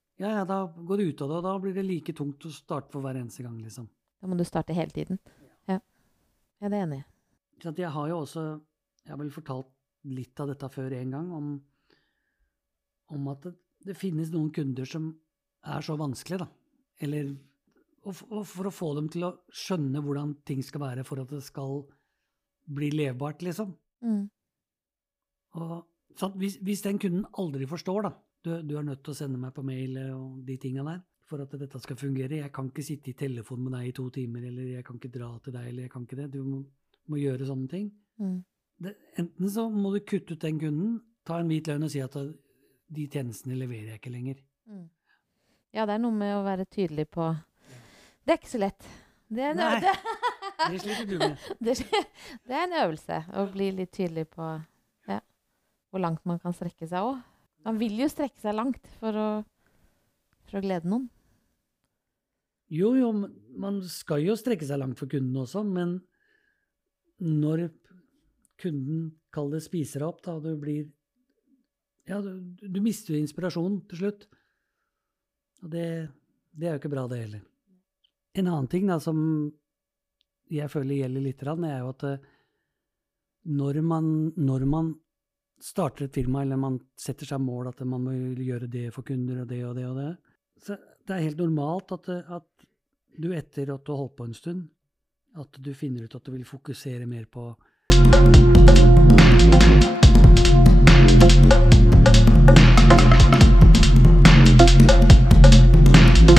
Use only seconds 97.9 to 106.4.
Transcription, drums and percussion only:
97.92 closed hi-hat
98.05 muted conga
98.13 closed hi-hat, low woodblock
98.26 muted conga
98.34 kick, closed hi-hat
98.55 kick, muted conga, low conga
98.67 closed hi-hat, high conga, low woodblock
98.75 closed hi-hat, muted conga
98.97 low conga
99.10 muted conga
99.18 snare, closed hi-hat
99.32 muted conga
99.39 closed hi-hat
99.52 closed hi-hat
99.61 snare, closed hi-hat, muted conga
99.81 closed hi-hat, muted conga
100.03 kick, closed hi-hat
100.15 muted conga
100.24 kick, low conga
100.37 closed hi-hat, muted conga, high conga
100.45 closed hi-hat
100.66 muted conga, low conga
100.87 snare, closed hi-hat, muted conga
101.08 closed hi-hat
101.20 closed hi-hat, muted conga
101.29 closed hi-hat
101.43 muted conga
101.51 closed hi-hat, low woodblock
101.72 kick, closed hi-hat, muted conga
101.92 kick, muted conga, low conga
102.06 closed hi-hat, high conga, low woodblock
102.14 closed hi-hat
102.27 muted conga
102.35 low conga
102.48 muted conga, low woodblock
102.56 snare, closed hi-hat
102.77 cross-stick, closed hi-hat, muted conga
102.90 cross-stick, closed hi-hat, low woodblock
102.98 cross-stick, closed hi-hat, muted conga
103.11 cross-stick
103.20 kick, closed hi-hat
103.33 cross-stick, muted conga
103.41 kick, closed hi-hat, muted conga
103.61 kick, low conga
103.74 closed hi-hat, muted conga, high conga
103.83 closed hi-hat
103.96 muted conga
104.05 low conga
104.25 snare, closed hi-hat, muted conga
104.46 closed hi-hat, muted conga
104.59 closed hi-hat
104.67 closed hi-hat
104.80 muted conga
104.89 closed hi-hat, low woodblock
105.02 muted conga
105.10 kick, closed hi-hat
105.31 kick, muted conga, low conga
105.44 closed hi-hat, high conga, low woodblock
105.52 closed hi-hat, muted conga
105.74 low conga
105.86 muted conga
105.94 snare, closed hi-hat
106.08 muted conga
106.15 closed hi-hat
106.28 closed hi-hat

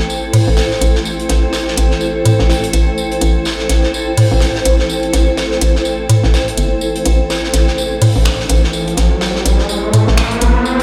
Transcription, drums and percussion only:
0.10 tambourine
0.33 closed hi-hat, open hi-hat
0.57 snare, tambourine
0.71 snare
0.81 closed hi-hat, tambourine
0.96 snare
1.05 tambourine
1.20 closed hi-hat
1.29 snare, closed hi-hat, tambourine
1.53 snare, tambourine
1.68 snare
1.77 closed hi-hat, tambourine
1.91 snare
2.01 tambourine
2.25 closed hi-hat, tambourine
2.39 snare
2.50 snare, tambourine
2.64 closed hi-hat
2.73 closed hi-hat, tambourine
2.98 tambourine
3.12 closed hi-hat
3.21 closed hi-hat, tambourine
3.45 snare, tambourine
3.59 snare
3.69 snare, closed hi-hat, tambourine
3.83 snare
3.94 tambourine
4.17 closed hi-hat, open hi-hat
4.40 snare, tambourine
4.55 snare
4.65 closed hi-hat, tambourine
4.79 snare
4.89 tambourine
5.03 closed hi-hat
5.13 snare, closed hi-hat, tambourine
5.37 snare, tambourine
5.51 snare
5.61 closed hi-hat, tambourine
5.76 snare
5.85 tambourine
6.09 closed hi-hat, tambourine
6.23 snare
6.34 snare, tambourine
6.48 closed hi-hat
6.58 closed hi-hat, tambourine
6.81 tambourine
6.96 closed hi-hat
7.06 closed hi-hat, tambourine
7.30 snare, tambourine
7.44 snare
7.53 snare, closed hi-hat, tambourine
7.68 snare
7.78 tambourine
8.02 closed hi-hat, open hi-hat
8.25 finger snap, snare, tambourine
8.40 snare
8.49 closed hi-hat, tambourine
8.64 snare
8.73 tambourine
8.88 closed hi-hat
8.97 snare, closed hi-hat, tambourine
9.21 snare, tambourine
9.36 snare
9.46 closed hi-hat, tambourine
9.59 snare
9.69 tambourine
9.93 closed hi-hat, tambourine
10.07 snare
10.17 finger snap, snare, tambourine
10.31 closed hi-hat
10.41 closed hi-hat, tambourine
10.65 tambourine

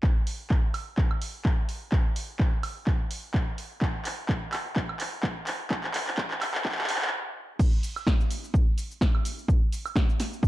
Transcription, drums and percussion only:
0.03 kick, clap
0.27 open hi-hat
0.50 kick, clap
0.74 open hi-hat, high woodblock
0.98 kick, clap
1.11 high woodblock
1.22 open hi-hat
1.45 kick, clap
1.69 open hi-hat
1.92 kick, clap
2.16 open hi-hat
2.39 kick, clap
2.63 open hi-hat, high woodblock
2.87 kick, clap
3.11 open hi-hat
3.34 kick, clap
3.58 open hi-hat
3.81 kick, clap
4.05 clap, open hi-hat
4.29 kick, clap
4.53 clap, open hi-hat, high woodblock
4.76 kick, clap
4.89 high woodblock
5.00 clap, open hi-hat
5.23 kick, clap
5.47 clap, open hi-hat
5.70 kick, clap
5.84 clap
5.94 clap, open hi-hat
6.07 clap
6.18 kick, clap
6.31 clap
6.42 clap, open hi-hat, high woodblock
6.55 clap
6.65 kick, clap
6.72 clap
6.78 clap
6.83 clap
6.89 clap, open hi-hat
6.95 clap
7.02 clap
7.07 clap
7.59 kick, crash, cabasa
7.83 open hi-hat, cabasa
7.96 cabasa, high woodblock
8.07 kick, snare, cabasa
8.20 cabasa
8.31 open hi-hat, cabasa
8.44 cabasa
8.54 kick, cabasa
8.78 open hi-hat, cabasa
8.91 cabasa
9.01 kick, snare, cabasa
9.15 high woodblock
9.25 open hi-hat, cabasa
9.39 cabasa
9.48 kick, cabasa
9.72 open hi-hat, cabasa
9.86 cabasa, high woodblock
9.96 kick, snare, cabasa
10.09 cabasa
10.20 snare, open hi-hat, cabasa
10.33 cabasa
10.43 kick, cabasa

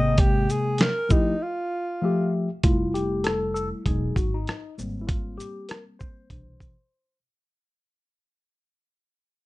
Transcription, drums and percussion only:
0.18 kick, closed hi-hat
0.50 closed hi-hat, shaker
0.78 snare, closed hi-hat
1.10 kick, shaker
2.63 kick, closed hi-hat
2.95 closed hi-hat, shaker
3.24 cross-stick, closed hi-hat
3.56 shaker
3.86 kick, closed hi-hat
4.16 kick, closed hi-hat, shaker
4.47 cross-stick, closed hi-hat
4.79 shaker
5.09 kick, closed hi-hat
5.40 closed hi-hat, shaker
5.69 cross-stick, closed hi-hat
6.00 kick, shaker
6.30 kick, closed hi-hat
6.60 kick, closed hi-hat, shaker

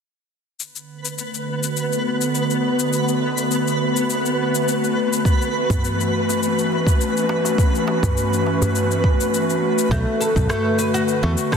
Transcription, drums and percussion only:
0.60 cabasa
0.76 cabasa
1.05 cabasa
1.18 cabasa
1.34 cabasa
1.63 cabasa
1.77 cabasa
1.93 cabasa
2.21 cabasa
2.35 cabasa
2.50 cabasa
2.79 cabasa
2.93 cabasa
3.08 cabasa
3.38 cabasa
3.51 cabasa
3.68 cabasa
3.97 cabasa
4.10 cabasa
4.26 cabasa
4.55 cabasa
4.68 cabasa
4.84 cabasa
5.13 cabasa
5.25 kick, cabasa
5.42 cabasa
5.70 kick, darbuka dum, cabasa
5.84 cabasa
6.01 cabasa
6.29 darbuka tek, cabasa
6.43 cabasa
6.59 cabasa
6.72 darbuka ka
6.87 kick, cabasa
7.01 cabasa
7.17 cabasa
7.29 darbuka tek
7.45 darbuka ka, cabasa
7.58 kick, cabasa
7.75 cabasa
7.87 darbuka ka, darbuka tek
8.03 kick, darbuka dum, cabasa
8.17 cabasa
8.33 cabasa
8.47 darbuka ka
8.62 darbuka tek, darbuka dum, cabasa
8.75 cabasa
8.91 cabasa
9.04 kick
9.21 cabasa
9.34 cabasa
9.50 cabasa
9.79 cabasa
9.91 kick, cabasa
10.21 cabasa
10.36 kick, darbuka ka, darbuka dum, cabasa
10.50 cross-stick, cabasa
10.79 cabasa
10.95 cabasa
11.08 cabasa
11.38 cabasa
11.52 kick, cross-stick, darbuka ka

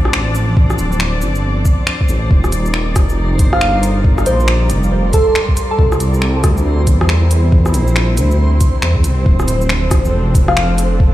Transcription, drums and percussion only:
0.05 cross-stick
0.13 finger snap
0.35 shaker
0.57 kick
0.70 cross-stick, shaker
0.79 shaker
0.92 shaker
1.00 finger snap
1.22 shaker
1.35 shaker
1.65 kick, shaker
1.87 finger snap
2.01 kick
2.09 shaker
2.31 kick
2.44 cross-stick, shaker
2.52 open hi-hat, shaker
2.66 shaker
2.74 finger snap
2.96 kick, cross-stick, open hi-hat, shaker
3.09 shaker
3.39 kick, open hi-hat, shaker
3.53 cross-stick
3.61 finger snap
3.83 open hi-hat, shaker
4.04 kick
4.18 cross-stick, shaker
4.26 open hi-hat, shaker
4.40 shaker
4.48 finger snap
4.70 open hi-hat, shaker
4.83 shaker
5.13 kick, open hi-hat, shaker
5.35 finger snap
5.49 kick
5.57 open hi-hat, shaker
5.79 kick
5.92 cross-stick, shaker
6.00 open hi-hat, shaker
6.14 shaker
6.22 finger snap
6.44 kick, cross-stick, open hi-hat, shaker
6.57 shaker
6.87 kick, open hi-hat, shaker
7.01 cross-stick
7.09 finger snap
7.31 open hi-hat, shaker
7.52 kick
7.66 cross-stick, shaker
7.74 open hi-hat, shaker
7.88 shaker
7.96 finger snap
8.17 open hi-hat, shaker
8.31 shaker
8.61 kick, open hi-hat, shaker
8.82 finger snap
8.96 kick
9.04 open hi-hat, shaker
9.26 kick
9.40 cross-stick, shaker
9.48 open hi-hat, shaker
9.61 shaker
9.69 finger snap
9.91 kick, cross-stick, open hi-hat, shaker
10.05 shaker
10.35 kick, open hi-hat, shaker
10.48 cross-stick
10.57 finger snap
10.78 open hi-hat, shaker
11.00 kick

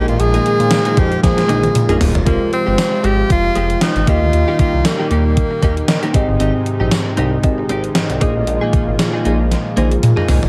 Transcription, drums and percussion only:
0.08 closed hi-hat
0.20 closed hi-hat
0.34 closed hi-hat
0.46 closed hi-hat
0.60 closed hi-hat
0.71 snare, closed hi-hat, tambourine
0.85 closed hi-hat
0.97 kick, closed hi-hat
1.12 closed hi-hat
1.23 kick, snare, closed hi-hat
1.38 snare, closed hi-hat
1.49 closed hi-hat, high tom
1.63 closed hi-hat, high tom
1.75 closed hi-hat, mid tom
1.89 closed hi-hat, mid tom
2.01 floor tom, open hi-hat
2.15 closed hi-hat, floor tom
2.27 kick, closed hi-hat
2.53 closed hi-hat
2.78 snare, closed hi-hat, tambourine
3.04 closed hi-hat
3.30 kick, closed hi-hat
3.55 closed hi-hat
3.70 closed hi-hat
3.81 snare, closed hi-hat, tambourine
3.96 closed hi-hat
4.07 kick, closed hi-hat
4.33 closed hi-hat
4.59 kick, closed hi-hat
4.85 snare, closed hi-hat, tambourine
5.11 closed hi-hat
5.37 kick, closed hi-hat
5.63 kick, closed hi-hat
5.77 closed hi-hat
5.88 snare, closed hi-hat, tambourine
6.03 closed hi-hat
6.14 kick, closed hi-hat
6.40 closed hi-hat
6.66 closed hi-hat
6.91 snare, closed hi-hat, tambourine
7.17 closed hi-hat
7.43 kick, closed hi-hat
7.69 closed hi-hat
7.84 closed hi-hat
7.95 snare, closed hi-hat, tambourine
8.10 closed hi-hat
8.21 kick, closed hi-hat
8.47 closed hi-hat
8.73 kick, closed hi-hat
8.99 snare, closed hi-hat, tambourine
9.25 closed hi-hat
9.51 snare, closed hi-hat
9.77 closed hi-hat, high tom
9.91 closed hi-hat
10.03 closed hi-hat, mid tom
10.17 mid tom
10.28 floor tom, open hi-hat
10.43 floor tom

